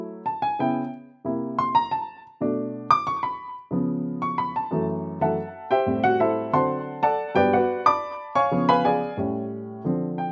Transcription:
Already playing: F#3 A3 E4
0.26 A5
0.42 G#5
0.59 C#3 B3 E4 G5
1.25 C3 A#3 E4
1.59 C6
1.75 A#5
1.91 A5
2.41 B2 A3 D4
2.91 D6
3.07 C#6
3.23 B5
3.71 C#3 F3 B3
4.22 C#6
4.38 B5
4.56 A5
4.71 F#2 E3 A3
5.21 F#2 E3 A3 A4 E5 F#5 A5
5.71 G4 C5 E5 G5
5.86 A2 G3 C4
6.04 F#4 F#5
6.20 E4 A4 C5 E5
6.53 D3 F#3 C4 C5 F#5 A5 C6
7.03 A4 D5 F#5 A5
7.35 G2 F#3 B3 G4 B4 D5 G5
7.53 F#4 B4 D5 F#5
7.86 D5 A5 B5 D6
8.35 C#5 F5 G#5 C#6
8.51 C#3 F3 B3
8.69 B4 F5 G#5 B5
8.85 G#4 D5 F5 G#5
9.17 A2 G3 C#4
9.84 D3 F3 C4
10.18 G5

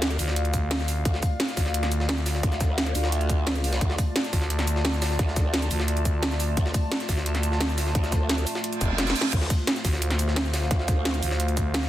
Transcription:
Already playing: D2 A3 F4 D5 F5
0.02 snare, closed hi-hat
0.11 closed hi-hat, shaker
0.19 D2, closed hi-hat, open hi-hat, shaker
0.28 snare
0.36 closed hi-hat
0.45 closed hi-hat
0.54 kick, closed hi-hat, shaker
0.71 snare, closed hi-hat
0.79 snare, shaker
0.88 closed hi-hat, open hi-hat, shaker
1.05 D2, kick, closed hi-hat
1.14 snare
1.23 kick, closed hi-hat, open hi-hat, shaker
1.40 snare, closed hi-hat
1.48 snare, closed hi-hat, shaker
1.57 D2, kick, snare, closed hi-hat, open hi-hat, shaker
1.66 snare
1.74 closed hi-hat
1.83 snare, closed hi-hat
1.92 closed hi-hat, shaker
2.00 snare
2.09 snare, closed hi-hat
2.17 shaker
2.26 snare, closed hi-hat, open hi-hat, shaker
2.35 snare
2.43 D2, kick, closed hi-hat
2.52 snare, shaker
2.61 kick, snare, closed hi-hat, shaker
2.78 snare, closed hi-hat
2.86 snare, closed hi-hat, shaker
2.95 D2, closed hi-hat, open hi-hat, shaker
3.04 snare
3.12 closed hi-hat
3.21 closed hi-hat
3.29 kick, closed hi-hat, shaker
3.47 snare, closed hi-hat
3.55 C#2, closed hi-hat, shaker
3.64 closed hi-hat, open hi-hat, shaker
3.73 snare, closed hi-hat
3.81 D2 A5, kick, closed hi-hat
3.90 snare
3.98 kick, closed hi-hat, open hi-hat, shaker
4.16 snare, closed hi-hat
4.24 snare, closed hi-hat, shaker
4.33 D2, kick, snare, closed hi-hat, open hi-hat, shaker
4.42 snare
4.50 closed hi-hat
4.59 snare, closed hi-hat
4.67 closed hi-hat, shaker
4.76 snare
4.85 snare, closed hi-hat
4.93 shaker
5.02 snare, closed hi-hat, open hi-hat, shaker
5.11 snare
5.19 D2, kick, snare, closed hi-hat
5.28 snare
5.36 kick, snare, closed hi-hat, shaker
5.54 snare, closed hi-hat
5.62 closed hi-hat, shaker
5.71 D2, closed hi-hat, open hi-hat, shaker
5.80 snare
5.88 closed hi-hat
5.97 closed hi-hat
6.05 kick, closed hi-hat, shaker
6.23 snare, closed hi-hat
6.31 snare, shaker
6.40 closed hi-hat, open hi-hat, shaker
6.57 D2, kick, closed hi-hat
6.66 snare
6.74 kick, closed hi-hat, open hi-hat, shaker
6.92 snare, closed hi-hat
7.00 snare, closed hi-hat, shaker
7.09 D2, kick, snare, closed hi-hat, open hi-hat, shaker
7.17 snare
7.26 closed hi-hat
7.35 snare, closed hi-hat
7.43 closed hi-hat, shaker
7.52 snare
7.61 snare, closed hi-hat
7.69 shaker
7.78 snare, closed hi-hat, open hi-hat, shaker
7.86 snare
7.95 D2, kick, closed hi-hat
8.04 snare, shaker
8.12 kick, snare, closed hi-hat, shaker
8.29 snare, closed hi-hat
8.38 closed hi-hat, shaker
8.47 closed hi-hat, open hi-hat, shaker
8.55 snare
8.64 closed hi-hat, reverse cymbal
8.73 closed hi-hat, shaker
8.81 F1, kick, closed hi-hat, shaker
8.98 snare, closed hi-hat
9.07 snare, closed hi-hat, shaker
9.10 snare
9.16 closed hi-hat, open hi-hat, shaker
9.21 snare
9.33 D2 C5 F5, kick, closed hi-hat, crash
9.42 snare
9.50 kick, closed hi-hat, open hi-hat, shaker
9.67 snare, closed hi-hat
9.76 snare, closed hi-hat, shaker
9.85 D2, kick, snare, closed hi-hat, open hi-hat, shaker
9.93 snare
10.02 closed hi-hat
10.11 snare, closed hi-hat
10.19 closed hi-hat, shaker
10.28 snare
10.36 snare, closed hi-hat
10.45 shaker
10.54 snare, closed hi-hat, open hi-hat, shaker
10.62 snare
10.71 D2, kick, snare, closed hi-hat
10.79 snare
10.88 kick, snare, closed hi-hat, shaker
11.05 snare, closed hi-hat
11.14 closed hi-hat, shaker
11.23 D2, closed hi-hat, open hi-hat, shaker
11.31 snare
11.40 closed hi-hat
11.48 closed hi-hat
11.57 kick, closed hi-hat, shaker
11.74 snare, closed hi-hat
11.83 snare, shaker

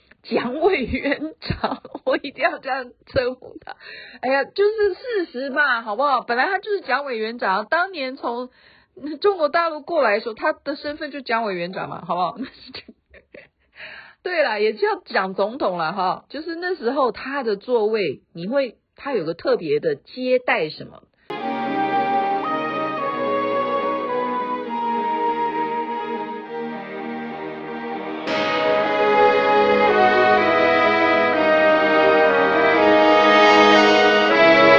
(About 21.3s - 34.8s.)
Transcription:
Already playing: F3 G#3 F4 G#4
21.40 C#2 C#3 D#3 A#3 C#4 G4 A#4 G5
21.67 G3 C#4 D#4 G4
21.93 D#3 A#3 C#4 A#4
22.19 G3 C#4 D#4 G4
22.44 D#3 A#3 C#4 A#4 D#5 D#6
22.72 G3 C#4 D#4 G4
22.97 B1 B2 D#3 B3 G#4 C#5 C#6
23.26 G#3 D#4 B4
23.53 D#3 B3 G#4
23.79 G#3 D#4 B4
24.08 D#3 B3 G#4 B4 B5
24.37 G#3 D#4 B4
24.67 D#2 D#3 A#3 G#4 A#4 A#5
24.97 G#3 D#4 G#4
25.28 A#3 G#4 A#4
25.57 G#3 D#4 G#4
25.87 A#3 G#4 A#4
26.15 G#3 D#4 G#4
26.44 D#2 D#3 A#3 G4 A#4
26.73 G3 D#4 G4
27.02 A#3 G4 A#4
27.32 G3 D#4 G4
27.64 A#3 G4 A#4
27.95 G3 D#4 G4
28.26 G#1 D#3 G#3 B3 C#4 D#4 B4 D#5 G#5, concert bass drum, crash
28.84 G#4 G#5
29.88 B3 F#4 D#5 F#5
30.37 E4 E5
31.33 D#3 G3 A#3 C#4 D#4 A#4 D#5 G5
32.30 C#4 C#5
32.53 E4 E5
32.75 D#3 G#3 B3 D#4 G#4 B4 D#5 G#5
33.24 E5 G#5
33.76 F#5
34.29 C#2 C#3 E3 A#3 C#4 E4 A#4 C#5 E5

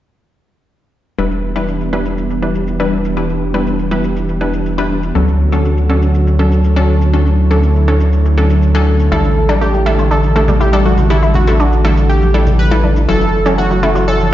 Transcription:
1.18 E1 E3 G3 B3 D4 E4 G4 B4, shaker
1.31 shaker
1.56 G3 D4 E4 B4, shaker
1.68 shaker
1.81 shaker
1.93 G3 D4 E4 B4
2.05 shaker
2.18 shaker
2.30 shaker
2.42 G3 D4 E4 B4
2.55 shaker
2.67 shaker
2.80 G3 D4 E4 B4, shaker
3.05 shaker
3.17 G3 D4 E4 B4, shaker
3.29 shaker
3.54 G3 D4 E4 B4, shaker
3.67 shaker
3.79 shaker
3.91 G3 D4 E4 B4
4.04 shaker
4.16 shaker
4.29 shaker
4.41 G3 D4 E4 B4
4.53 shaker
4.66 shaker
4.78 G3 D4 E4 B4, shaker
5.03 shaker
5.15 D2 D3 F#3 A3 C#4 D4 F#4 A4 C#5, shaker
5.28 shaker
5.52 F#3 C#4 D4 A4, shaker
5.65 shaker
5.77 shaker
5.90 F#3 C#4 D4 A4
6.02 shaker
6.14 shaker
6.27 shaker
6.39 F#3 C#4 D4 A4
6.52 shaker
6.64 shaker
6.76 F#3 C#4 D4 A4, shaker
7.01 shaker
7.13 F#3 C#4 D4 E4 A4, shaker
7.26 shaker
7.51 F#3 C#4 D4 A4, shaker
7.63 shaker
7.76 shaker
7.88 F#3 C#4 D4 A4
8.00 shaker
8.13 shaker
8.25 shaker
8.38 F#3 C#4 D4 A4
8.50 shaker
8.62 shaker
8.75 F#3 C#4 D4 A4, shaker
9.00 shaker
9.12 A1 E3 G3 D4 E4 A4, shaker
9.24 shaker
9.49 G3 D4 E4 A4, shaker
9.61 A3 G4, shaker
9.74 G3, shaker
9.86 G3 D4 E4 A4
9.99 G3, high woodblock, shaker
10.11 D4 A4, shaker
10.23 high conga, shaker
10.36 G3 A3 D4 E4 A4
10.48 G3, low conga, shaker
10.60 E4 G4, shaker
10.73 G3 D4 E4 A4, shaker
10.85 A3 F#4, high conga
10.98 low conga, shaker
11.10 G3 D4 E4 A4, shaker
11.23 E4, shaker
11.34 F#4, low conga
11.47 G3 D4 E4 A4, high woodblock, shaker
11.60 D4, shaker
11.72 shaker
11.85 G3 A3 D4 E4 A4
11.97 shaker
12.10 G4, shaker
12.22 high conga, shaker
12.34 G3 D4 E4 A4
12.47 low conga, shaker
12.59 B4, shaker
12.71 G3 D4 E4 A4, shaker
12.83 D4, high conga
12.96 shaker
13.08 F#1 C#3 F#3 A3 C#4 E4 A4, shaker
13.21 shaker
13.46 F#3 C#4 E4 A4, shaker
13.58 A3 F#4, shaker
13.71 F#3, shaker
13.83 F#3 C#4 E4 A4
13.95 F#3, high woodblock, shaker
14.08 C#4 A4, shaker
14.20 high conga, shaker

